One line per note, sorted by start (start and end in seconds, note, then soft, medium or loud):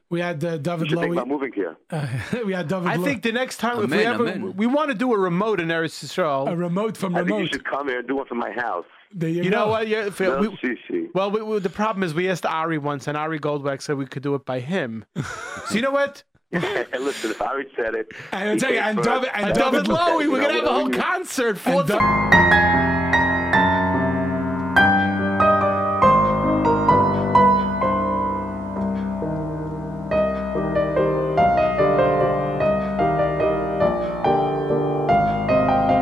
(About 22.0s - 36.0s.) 22.00 22.29 G#1 medium
22.00 22.35 G#2 medium
22.00 22.33 F3 medium
22.00 22.36 G#5 medium
22.00 22.33 A#5 medium
22.00 22.30 C6 medium
22.00 22.35 G#6 loud
22.00 22.32 A#6 loud
22.00 22.32 C7 loud
22.32 23.51 F2 medium
22.32 22.51 A#5 medium
22.32 22.52 A#6 loud
22.51 23.11 G#5 medium
22.51 23.14 G#6 loud
22.74 23.54 C3 medium
23.13 23.51 A#5 medium
23.13 23.53 A#6 loud
23.53 24.74 F#2 medium
23.53 24.53 A5 medium
23.53 24.56 A6 loud
23.94 24.78 C3 medium
24.76 25.99 G2 medium
24.76 25.37 G5 medium
24.76 25.40 G6 loud
25.19 26.03 G3 soft
25.40 25.61 D#5 medium
25.40 25.61 D#6 medium
25.61 26.00 D5 medium
25.61 26.02 D6 medium
26.02 26.87 G#1 medium
26.02 26.62 C5 medium
26.02 26.65 C6 medium
26.43 26.85 C4 soft
26.43 26.85 D#4 soft
26.65 26.88 A#4 medium
26.65 26.89 A#5 medium
26.88 27.35 G1 medium
26.88 27.34 G3 soft
26.88 27.34 G4 soft
26.88 27.33 B4 medium
26.88 27.33 B5 medium
27.35 28.72 C2 medium
27.35 27.79 B4 medium
27.35 27.82 B5 medium
27.81 29.31 G2 soft
27.81 29.64 C5 medium
27.81 29.67 C6 medium
28.76 30.08 C2 medium
29.22 30.13 D#3 soft
30.11 30.53 C2 medium
30.11 30.76 D#5 medium
30.55 30.93 D#3 soft
30.55 30.94 G3 soft
30.55 30.94 G4 soft
30.75 30.97 D5 medium
30.96 31.34 D#3 soft
30.96 31.34 G3 soft
30.96 31.35 G4 soft
30.96 31.38 C5 medium
31.37 31.78 B1 soft
31.37 31.58 F5 medium
31.57 31.78 D#5 medium
31.78 32.17 D3 soft
31.78 32.17 G3 soft
31.78 32.17 G4 soft
31.78 31.99 D5 medium
31.98 32.20 C5 medium
32.20 32.57 D3 soft
32.20 32.58 G3 soft
32.20 32.58 G4 soft
32.20 32.61 D5 medium
32.60 32.99 C2 medium
32.60 32.99 D#5 medium
32.99 33.36 D#3 soft
32.99 33.37 G3 soft
32.99 33.37 G4 soft
32.99 33.19 F5 medium
33.19 33.40 D5 medium
33.40 33.78 D#3 soft
33.40 33.78 G3 soft
33.40 33.78 G4 soft
33.40 33.81 D#5 medium
33.80 34.24 A#1 medium
33.80 34.25 D5 medium
34.24 34.64 D3 soft
34.24 34.65 A#3 soft
34.24 34.65 G4 soft
34.24 35.08 G5 medium
34.70 35.05 D3 soft
34.70 35.05 A#3 soft
34.70 35.06 G4 soft
35.09 35.48 G#1 soft
35.09 35.48 F5 medium
35.49 35.86 C3 soft
35.49 35.86 C4 soft
35.49 35.86 C5 soft
35.49 35.69 D#5 medium
35.69 35.89 G5 medium
35.89 36.02 C3 soft
35.89 36.02 C4 soft
35.89 36.02 C5 soft
35.89 36.02 F5 medium